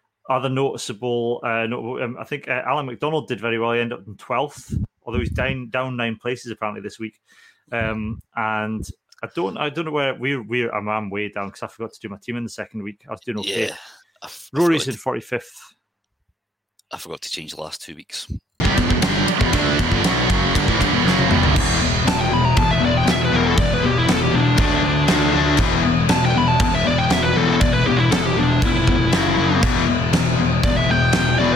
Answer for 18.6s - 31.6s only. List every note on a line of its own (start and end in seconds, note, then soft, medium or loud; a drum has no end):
18.62 18.77 C2 medium
18.62 18.74 C3 medium
18.62 18.76 G3 medium
18.62 kick medium
18.74 18.90 E1 medium
18.74 18.86 E2 medium
18.74 18.87 B2 medium
18.74 kick medium
18.74 ride medium
18.87 19.01 E1 medium
18.87 19.01 E2 medium
18.87 19.02 B2 medium
18.87 kick medium
19.02 19.26 G1 medium
19.02 19.27 G2 medium
19.02 19.27 D3 loud
19.02 19.28 G3 loud
19.02 snare loud
19.02 ride medium
19.27 muted picked electric bass stroke soft
19.27 muted distorted electric guitar stroke medium
19.27 ride medium
19.38 19.53 E1 medium
19.38 19.51 E2 medium
19.38 19.50 B2 loud
19.38 kick loud
19.51 19.77 D2 loud
19.51 19.77 D3 loud
19.51 19.77 A3 loud
19.51 19.78 D4 loud
19.51 kick loud
19.51 ride medium
19.78 19.91 E1 loud
19.78 19.89 E2 medium
19.78 19.90 B2 loud
19.78 kick loud
19.78 ride medium
19.89 20.02 G1 medium
19.89 20.02 G2 medium
19.89 20.03 D3 medium
19.89 kick medium
19.93 20.04 G2 medium
20.03 20.27 B1 medium
20.03 20.29 B2 medium
20.03 20.29 F#3 loud
20.03 20.29 B3 loud
20.03 snare loud
20.03 ride loud
20.28 20.53 F#1 medium
20.28 20.53 F#2 medium
20.28 20.54 C#3 medium
20.28 20.54 F#3 loud
20.28 kick loud
20.28 ride medium
20.54 20.67 G1 medium
20.54 20.66 G2 medium
20.54 20.66 D3 loud
20.54 kick loud
20.54 ride loud
20.67 20.79 A1 medium
20.67 20.79 A2 medium
20.67 20.79 E3 medium
20.67 kick medium
20.79 20.90 G1 medium
20.79 20.91 G2 medium
20.79 20.91 D3 loud
20.79 kick medium
20.79 ride medium
20.91 21.03 E1 medium
20.91 21.04 E2 medium
20.91 21.05 B2 medium
21.03 21.28 F#1 medium
21.03 21.29 F#2 loud
21.03 21.30 C#3 medium
21.03 21.30 F#3 loud
21.03 snare medium
21.19 high tom medium
21.29 21.41 E1 medium
21.29 21.42 E2 medium
21.29 21.42 B2 medium
21.29 mid tom medium
21.43 21.54 G1 medium
21.43 21.54 G2 medium
21.43 21.55 D3 medium
21.43 floor tom medium
21.55 22.03 E1 medium
21.55 21.79 E2 medium
21.55 21.79 B2 loud
21.55 21.79 E3 medium
21.55 kick loud
21.55 crash loud
21.55 crash medium
21.80 22.03 E2 medium
21.80 22.03 B2 medium
22.05 22.52 E1 medium
22.05 22.28 E2 medium
22.05 22.29 B2 medium
22.05 22.19 A5 loud
22.05 snare loud
22.05 crash medium
22.19 22.31 G5 medium
22.29 22.53 E2 medium
22.29 22.53 B2 medium
22.29 22.45 B5 medium
22.45 22.58 A#5 medium
22.57 23.03 E1 loud
22.57 22.79 E2 medium
22.57 22.79 B2 medium
22.57 22.69 A5 medium
22.57 kick loud
22.57 crash medium
22.71 22.82 E5 medium
22.80 23.03 E2 medium
22.80 23.04 B2 medium
22.85 22.96 D5 medium
22.97 23.08 G5 medium
23.05 23.29 E1 medium
23.05 23.29 E2 medium
23.05 23.29 B2 medium
23.05 snare loud
23.05 crash medium
23.11 23.21 E5 medium
23.25 23.36 B4 medium
23.31 23.55 E1 medium
23.31 23.54 E2 medium
23.31 23.54 B2 loud
23.31 23.56 E3 medium
23.36 23.46 A#4 medium
23.47 23.58 A4 medium
23.55 23.80 E1 loud
23.55 23.79 E2 medium
23.55 23.79 B2 medium
23.55 kick loud
23.55 crash medium
23.60 23.74 D5 medium
23.74 23.84 B4 medium
23.83 24.06 E1 medium
23.83 24.05 E2 medium
23.83 24.05 B2 medium
23.83 23.96 G4 medium
23.98 24.09 E4 medium
24.07 24.31 E1 medium
24.07 24.30 E2 medium
24.07 24.30 B2 medium
24.07 snare loud
24.07 crash medium
24.12 24.23 A4 medium
24.23 24.34 G4 medium
24.31 24.58 E1 medium
24.31 24.55 E2 medium
24.31 24.55 B2 medium
24.35 24.59 D4 medium
24.56 25.04 D2 medium
24.56 24.80 D3 medium
24.56 24.80 A3 medium
24.56 24.81 D4 loud
24.56 25.57 D4 loud
24.56 kick loud
24.56 crash medium
24.81 25.05 D3 medium
24.81 25.05 A3 medium
25.07 25.32 D2 medium
25.07 25.32 D3 medium
25.07 25.32 A3 loud
25.07 25.32 D4 loud
25.07 snare loud
25.07 crash medium
25.33 25.57 D2 medium
25.33 25.57 D3 medium
25.33 25.58 A3 medium
25.33 25.58 D4 loud
25.57 26.05 E1 loud
25.57 25.82 E2 medium
25.57 25.83 B2 loud
25.57 25.83 E3 loud
25.57 kick loud
25.57 crash medium
25.85 26.07 E2 medium
25.85 26.07 B2 medium
26.08 26.55 E1 medium
26.08 26.32 E2 medium
26.08 26.32 B2 medium
26.08 26.22 A5 medium
26.08 snare loud
26.08 crash medium
26.25 26.36 G5 medium
26.36 26.58 E2 medium
26.36 26.58 B2 medium
26.36 26.48 B5 medium
26.48 26.60 A5 medium
26.60 27.06 E1 loud
26.60 26.83 E2 medium
26.60 26.83 B2 medium
26.60 26.73 A5 medium
26.60 kick loud
26.60 crash medium
26.75 26.86 E5 medium
26.84 27.07 E2 medium
26.84 27.07 B2 medium
26.84 26.98 D5 medium
26.98 27.13 G5 medium
27.09 27.33 E1 medium
27.09 27.32 E2 medium
27.09 27.32 B2 medium
27.09 27.23 E5 loud
27.09 snare loud
27.09 crash medium
27.23 27.37 B4 loud
27.34 27.58 E1 medium
27.34 27.58 E2 medium
27.34 27.58 B2 loud
27.34 27.59 E3 loud
27.34 27.48 A4 medium
27.49 27.60 A4 medium
27.60 27.84 E1 medium
27.60 27.84 E2 medium
27.60 27.84 B2 medium
27.60 27.72 D5 loud
27.60 kick loud
27.60 crash medium
27.72 27.85 B4 loud
27.86 28.09 E1 medium
27.86 28.08 E2 medium
27.86 28.09 B2 medium
27.86 27.98 G4 medium
27.97 28.10 E4 medium
28.10 28.33 E1 medium
28.10 28.34 E2 medium
28.10 28.34 B2 medium
28.10 28.26 A4 medium
28.10 snare loud
28.10 crash medium
28.26 28.37 G4 medium
28.36 28.59 E1 medium
28.36 28.59 E2 medium
28.36 28.59 B2 medium
28.36 28.62 D4 medium
28.62 29.08 F1 loud
28.62 28.85 E2 medium
28.62 28.85 B2 medium
28.62 29.61 E4 medium
28.62 kick loud
28.62 crash medium
28.87 29.09 E2 medium
28.87 29.10 B2 medium
28.87 kick medium
29.12 29.35 F#1 medium
29.12 29.35 F#2 loud
29.12 29.36 C#3 loud
29.12 29.36 F#3 loud
29.12 snare loud
29.12 crash medium
29.37 29.63 F#1 medium
29.37 29.61 F#2 medium
29.37 29.61 C#3 medium
29.37 29.61 F#3 medium
29.62 30.09 E1 medium
29.62 29.86 E2 loud
29.62 29.86 B2 loud
29.62 29.87 E3 medium
29.62 kick loud
29.62 crash medium
29.88 30.10 E2 medium
29.88 30.10 B2 medium
30.13 30.59 E1 medium
30.13 30.35 E2 medium
30.13 30.35 B2 medium
30.13 snare loud
30.13 crash medium
30.38 30.60 E2 medium
30.38 30.61 B2 medium
30.63 31.09 E1 medium
30.63 30.86 E2 medium
30.63 30.86 B2 medium
30.63 30.75 D5 loud
30.63 kick loud
30.63 crash medium
30.76 30.90 E5 medium
30.89 31.11 E2 medium
30.89 31.11 B2 medium
30.89 31.38 G5 loud
31.13 31.36 E1 medium
31.13 31.36 E2 medium
31.13 31.36 B2 medium
31.13 snare loud
31.13 crash medium
31.38 31.56 E1 medium
31.38 31.56 E2 medium
31.38 31.56 B2 medium
31.38 31.56 E3 medium
31.38 31.52 D5 medium
31.52 31.56 B4 medium